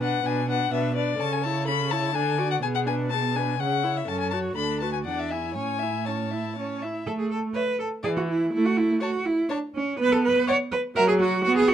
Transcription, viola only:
0.02 D4
0.24 D4
0.48 D4
0.72 D4
0.97 D4
1.19 C#4
1.45 E4
1.69 C#4
1.92 E4
2.15 D4
2.38 F#4
2.62 B3
2.86 D4
3.11 B3
3.35 D4
3.59 C#4
3.84 E4
4.08 C#4
4.33 F#4
4.58 D4
4.82 F#4
5.07 D4
5.32 E4
5.58 C#4
5.83 E4
6.08 C#4
6.33 E4
6.59 C#4
6.84 E4
7.09 A3
8.05 E3
8.53 A3
9.99 B3
10.97 F#3
11.45 B3

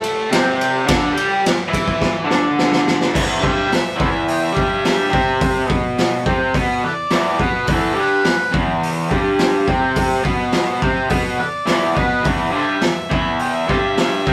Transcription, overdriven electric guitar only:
Already playing: A3 A4
0.30 C3 C4
0.86 D3 D4
1.12 G3 G4
1.40 muted overdriven electric guitar stroke
1.68 E3 E4
2.24 D3 D4
3.13 E2 E3
3.40 G2 G3
3.69 E2
3.96 E2 E3
4.52 G2 G3
5.09 C3 C4
5.67 B2 B3
6.26 C3 C4
6.55 B2 B3
6.83 E2
7.11 E2 E3
7.38 B2 B3
7.66 E2 E3
7.94 G2 G3
8.24 E2
8.51 E2 E3
9.10 G2 G3
9.66 C3 C4
10.23 B2 B3
10.81 C3 C4
11.09 B2 B3
11.38 E2
11.66 E2 E3
11.94 B2 B3
12.22 E2 E3
12.51 G2 G3
12.80 E2
13.09 E2 E3
13.67 G2 G3
14.26 C3 C4

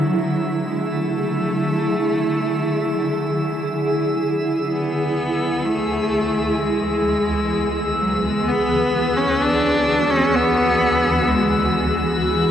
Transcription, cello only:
Already playing: F#3
0.65 G#3
0.88 A3
4.70 B3
5.65 A3
6.61 G#3
8.01 F#3
8.23 G#3
8.48 B3
9.17 C#4
9.42 D4
10.10 C#4
10.35 B3
11.27 G#3

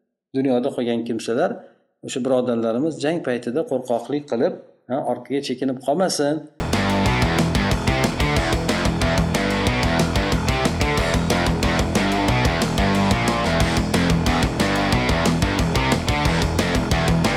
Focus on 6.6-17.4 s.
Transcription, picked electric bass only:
Already playing: E1
6.73 G1
7.06 B1
7.22 E1
7.40 E1
7.55 G1
7.71 E1
7.87 C2
8.04 E1
8.20 D2
8.36 E1
8.53 E1
8.69 F1
8.85 E1
9.02 E1
9.17 E1
9.34 G1
9.67 B1
9.83 E1
10.00 E1
10.16 G1
10.32 E1
10.48 C2
10.65 E1
10.81 D2
10.98 E1
11.14 E1
11.30 F1
11.46 E1
11.63 E1
11.79 E1
11.95 G1
12.28 B1
12.45 E1
12.62 E1
12.78 G1
13.11 A#1
13.44 E1
13.60 E1
13.77 E1
13.94 F1
14.10 E1
14.26 E1
14.43 E1
14.59 G1
14.93 B1
15.09 E1
15.26 E1
15.42 G1
15.59 E1
15.76 C2
15.93 E1
16.08 D2
16.25 E1
16.42 E1
16.59 F1
16.75 E1
16.91 E1
17.08 E1
17.25 G1

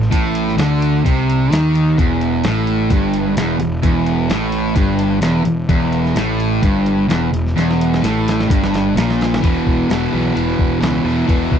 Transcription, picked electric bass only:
0.12 A1
0.58 D2
1.06 C2
1.52 D#2
1.98 E1
2.45 A1
2.90 G1
3.37 E1
3.61 E1
3.84 E1
4.30 A1
4.76 G1
5.22 E1
5.45 E1
5.69 E1
6.15 A1
6.63 G1
7.09 E1
7.33 E1
7.57 E1
8.04 A1
8.50 G1
8.96 A#1
9.44 E1
9.67 E1
9.90 E1
10.14 B1
10.36 E1
10.60 E1
10.82 C#2
11.05 E2
11.29 E1
11.52 C#2

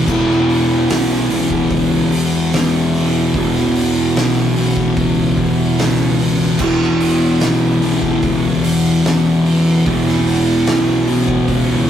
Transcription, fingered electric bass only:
0.07 E1
0.89 B1
1.71 C#2
2.12 E2
2.54 E2
3.34 E1
4.16 B1
4.97 C#2
5.38 E2
5.79 C#2
6.60 E1
7.43 B1
8.23 C#2
8.65 E2
9.05 E2
9.87 E1
10.68 B1
11.48 C#2

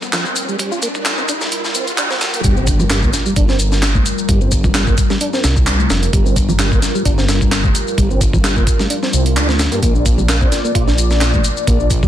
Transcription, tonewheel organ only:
0.13 F3
0.49 G3
0.59 G3
0.72 F4
0.82 A#3
1.18 C4
1.29 D4
1.75 C4
1.98 D4
2.10 C4
2.34 A#3
2.44 G3
2.57 C4
2.80 F3
2.90 G3
3.03 A#3
3.26 G3
3.37 D4
3.49 C4
4.29 G3
4.41 C4
4.64 F3
4.75 G3
4.87 A#3
5.10 G3
5.21 D4
5.34 C4
6.13 G3
6.26 C4
6.49 F3
6.59 G3
6.72 A#3
6.95 G3
7.05 D4
7.18 C4
7.98 G3
8.10 C4
8.34 F3
8.44 G3
8.57 A#3
8.79 G3
8.90 D4
9.03 C4
9.13 C4
9.36 D4
9.49 C4
9.72 A#3
9.82 A#3
9.95 D4
10.18 G3
10.29 A#3
10.41 C4
10.64 A#3
10.75 F4
10.87 D4
11.67 A#3
11.80 D4
12.03 G3

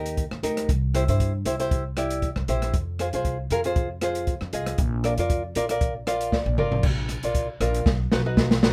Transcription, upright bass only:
Already playing: D#2
0.31 D#2
0.43 D2
0.69 C2
1.08 G2
1.45 C2
2.36 C2
2.48 A#1
2.74 F2
3.13 C2
3.51 F2
4.41 F2
4.53 C2
4.78 A#1
5.18 F2
5.56 A#1
6.46 A#1
6.58 G1
6.83 A#1
7.23 A#1
7.60 A#1
7.86 B1
8.12 B1

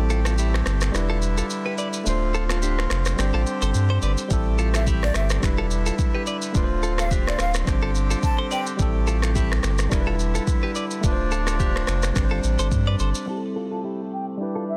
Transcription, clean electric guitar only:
0.10 F4 A4
0.26 F4 A4
0.38 E4 G4
1.10 F4 A4
1.38 F4 A4
1.66 G4 B4
1.78 B4 D5
2.34 F4 A4
2.50 F4 A4
2.63 D4 G4
3.34 F4 A4
3.62 A4 C5
3.90 A4 C5
4.03 B4 D5
4.59 F4 A4
4.74 F4 A4
4.87 E4 G4
5.58 F4 A4
5.86 F4 A4
6.15 G4 B4
6.27 B4 D5
6.83 F4 A4
6.98 F4 A4
7.11 D4 G4
7.83 F4 A4
8.11 F4 A4
8.39 A4 C5
8.51 B4 D5
9.07 F4 A4
9.23 F4 A4
9.35 E4 G4
10.07 F4 A4
10.35 F4 A4
10.63 G4 B4
10.76 B4 D5
11.32 F4 A4
11.47 F4 A4
11.60 D4 G4
12.31 F4 A4
12.59 A4 C5
12.87 B4 D5
13.00 A4 C5
13.56 F4 A4
13.71 F4 A4
13.84 E4 G4
14.56 F4 A4

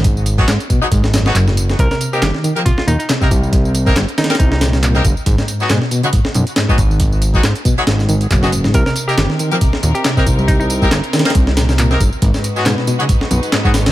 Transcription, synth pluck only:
1.80 A#4
1.91 A#4
2.13 G4
2.23 G4
2.65 F4
2.78 F4
2.88 D#4
2.99 D#4
4.18 D#4
4.29 D#4
4.39 D#4
4.52 D#4
8.75 A#4
8.86 A#4
9.08 G4
9.18 G4
9.95 G4
10.48 D#4
10.60 D#4

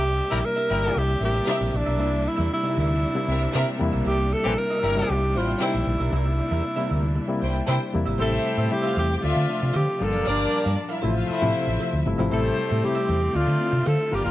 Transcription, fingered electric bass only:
Already playing: C2
0.32 A#1
0.71 G1
0.96 C2
1.21 A1
1.61 A#1
1.74 A#1
1.87 B1
2.00 C2
2.39 E2
2.77 D2
3.28 C2
3.55 C3
3.81 E2
3.94 B1
4.06 C2
4.45 A#1
4.83 G1
5.10 C2
5.36 A1
5.74 A#1
5.87 A#1
6.00 B1
6.12 C2
6.51 E2
6.91 D2
7.43 C2
7.68 C3
7.95 E2
8.06 G#1
8.18 A1
8.58 A2
8.97 E2
9.24 D2
9.36 D3
9.63 C3
9.76 D3
10.01 G1
10.14 F#1
10.28 G1
10.66 G2
11.04 A1
11.30 muted fingered electric bass stroke
11.42 A2
11.67 A1
11.93 D2
12.06 G1
12.19 G#1
12.32 A1
12.71 A2
13.09 E2
13.35 D2
13.47 D3
13.73 C3
13.87 D3
14.13 G1
14.25 F#1

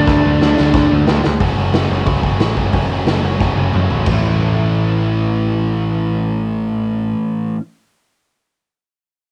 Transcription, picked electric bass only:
0.07 D2
0.26 D2
0.42 D2
0.60 D2
0.73 D2
0.92 D2
1.09 D2
1.26 D2
1.40 F#1
1.57 F#1
1.73 F#1
1.90 F#1
2.06 C#2
2.23 F#1
2.39 A1
2.56 F#1
2.73 F#1
2.90 F#1
3.07 F#1
3.23 F#1
3.40 F#1
3.56 F#1
3.75 F#2
3.92 A1
4.07 A1

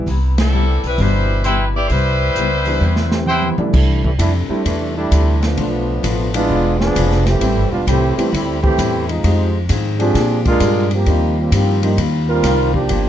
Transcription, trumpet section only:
1.44 E4 B4 C5 G5
3.27 E4 B4 C5 G5

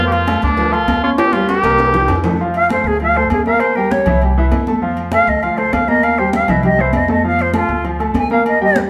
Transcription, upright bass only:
Already playing: F2
0.43 D2
0.88 D#2
1.63 C2
2.09 F2
2.84 D2
3.30 D#2
4.06 C2
4.51 F2
5.27 D2
5.73 D#2
6.48 C2
6.94 F2
7.69 D2
8.14 D#2

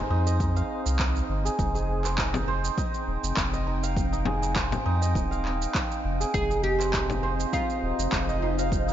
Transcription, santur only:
Already playing: G#4 C5 D#5 F5
0.10 D#4
0.26 D#5
0.40 D#4
0.56 F5
0.99 D#4
1.45 G#4
1.58 D#4
1.75 G#4
2.04 C5
2.18 D#4
2.48 C5
2.78 D#4
3.53 D#5
3.67 D#4
3.83 F5
4.13 D#4
4.26 G#4
4.42 D#4
4.56 C5
4.86 D#4
5.02 D#5
5.15 D#4
5.31 F5
5.74 D#4
6.20 G#4
6.34 D#4
6.50 G#4
6.80 C5
6.93 D#4
7.23 C5
7.53 D#4
8.29 D#5
8.42 D#4
8.58 F5
8.88 D#4

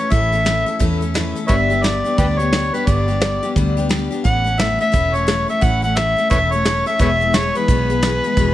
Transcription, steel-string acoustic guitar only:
Already playing: A4
0.00 A3 C#4
0.10 A2 E3 A3 C#4 A4
0.32 A3 C#4 A4
0.45 E3 A3 C#4 A4
0.66 A3 C#4 A4
0.79 A2 E3 A3 C#4 A4
1.01 A3 C#4 A4
1.14 E3 A3 C#4 A4
1.35 A3 C#4 A4
1.48 G2 D3 G3 B3 D4 G4
1.70 G3 B3 D4 G4
1.83 G3 B3 D4
2.04 G3 B3 D4 G4
2.18 G2 D3 G3 B3 D4 G4
2.39 G3 B3 D4 G4
2.52 G3 B3 D4 G4
2.74 G3 B3 D4 G4
2.87 G2 D3 G3 B3 D4 G4
3.08 G3 B3 D4 G4
3.20 G3 B3 D4 G4
3.43 G3 B3 D4 G4
3.56 G2 D3 G3 B3 D4 G4
3.77 G3 B3 D4 G4
3.89 G3 B3 D4 G4
4.11 G3 B3 D4 G4
4.24 A2 E3 A3 C#4 A4
4.44 A3 C#4 A4
4.58 E3 A3 C#4 A4
4.79 A3 C#4 A4
4.92 A2 E3 A3 C#4 A4
5.14 A3 C#4 A4
5.27 E3 A3 A4
5.48 A3 C#4 A4
5.61 A2 E3 A3 C#4 A4
5.82 A3 C#4 A4
5.96 E3 A3 C#4 A4
6.17 A3 C#4 A4
6.30 A2 E3 A3 C#4 A4
6.52 A3 C#4 A4
6.65 E3 A3 C#4 A4
6.86 A3 C#4 A4
6.99 E2 B2 E3 G#3 B3 G#4
7.20 E3 G#3 B3 G#4
7.33 E3 G#3 B3 G#4
7.55 E3 G#3 B3 G#4
7.68 E2 B2 E3 G#3 B3 G#4
7.90 E3 G#3 B3 G#4
8.02 E3 G#3 B3 G#4
8.24 E3 G#3 B3 G#4
8.37 E2 B2 E3 G#3 B3 G#4

